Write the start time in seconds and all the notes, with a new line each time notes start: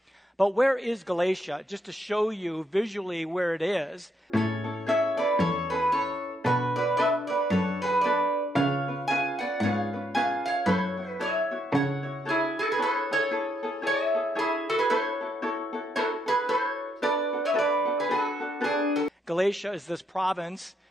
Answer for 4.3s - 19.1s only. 4.33 A2 C#4 E4 G#4 A4 C#5
4.37 A4
4.64 C#4 E4 A4
4.87 C#4 E4 G#4 A4 C#5 E5
5.17 C#4 E4 A4 B4 D5
5.39 E2 C#4 E4 G#4 A4 C#5
5.70 C#4 E4 G#4 A4 B4
5.92 C#4 E4 A4 C#5
6.44 B2 D4 F#4 A4 B4
6.76 D4 F#4 B4 D5
6.97 D4 F#4 A4 B4 E5
7.27 F#4 B4 D5
7.31 D4
7.50 F#2 D4 F#4 A4 B4 C#5
7.82 D4 F#4 G#4 B4
8.01 B4 D5
8.05 D4 F#4 A4 B4
8.56 C#3 C#4 F4 G#4 B4 C#5 F5
8.88 C#4 F4 B4
9.08 C#4 F4 G#4 B4 F5 G#5
9.39 F4 B4 D5 F#5
9.43 C#4
9.60 G#2 G#4 C#5 F5
9.65 C#4 F4 B4
9.93 C#4 F4 B4
10.15 C#4 F4 G#4 B4 F5 G#5
10.46 C#5 F5
10.66 F#2 E4 F#4 A4 C#5
10.97 E4 F#4 C#5
11.10 B4
11.19 E4 F#4 A4 C#5 E5
11.51 E4 F#4 C#5
11.72 C#3 E4 F#4 A4 C#5 F#5
11.76 C#5
12.03 E4 F#4 C#5
12.25 E4 F#4 G#4 A4 C#5
12.30 E4
12.59 F#4 A4
12.72 G#4 B4
12.78 E4 G#4 A4 C#5
12.83 A4
13.11 E4 G#4 A4 C#5
13.31 E4 G#4 A4 C#5
13.63 E4 G#4 A4
13.82 E4 G#4 A4 C#5
13.87 C#5 E5
14.14 E4 G#4 A4
14.35 E4 G#4 A4 C#5
14.39 E4
14.69 F#4 A4
14.79 G#4 B4
14.90 E4 F#4 A4 C#5
15.21 E4 F#4 A4
15.42 E4 F#4 A4 C#5
15.73 E4 F#4 A4
15.95 E4 F#4 A4 C#5
16.26 E4 F#4 G#4 A4 B4
16.49 E4 F#4 A4 C#5
17.02 D4 F#4 A4 B4 D5
17.33 D4 F#4 A4
17.45 C#5 E5
17.54 D4 F#4 A4 B4
17.59 B4 D5
17.85 D4 F#4 A4
18.00 G#4 B4
18.09 D4 F#4 A4 B4
18.40 D4 F#4 A4
18.61 D4 F#4 G#4 A4 B4
18.65 D4
18.96 F#4 A4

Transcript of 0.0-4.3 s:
But where is Galatia? Just to show you visually where it is,